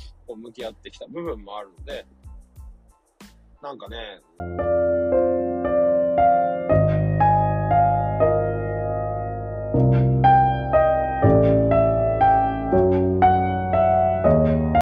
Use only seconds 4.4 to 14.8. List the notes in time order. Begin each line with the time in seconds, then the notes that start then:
Already playing: F2 F5
4.59 D5
5.12 F4 C5
5.65 D5
6.18 F5
6.70 G#1 D#5
7.21 G#5
7.71 F5
8.20 F4 A#4 D#5
9.74 C2 F4 A#4
10.24 G5
10.73 D#5
11.22 A1 G4 A4 D5
11.71 E5
12.21 G5
12.72 F#2 F#4 C#5
13.22 F#5
13.73 E5
14.24 D#2 G#4 C#5 D#5
14.75 F5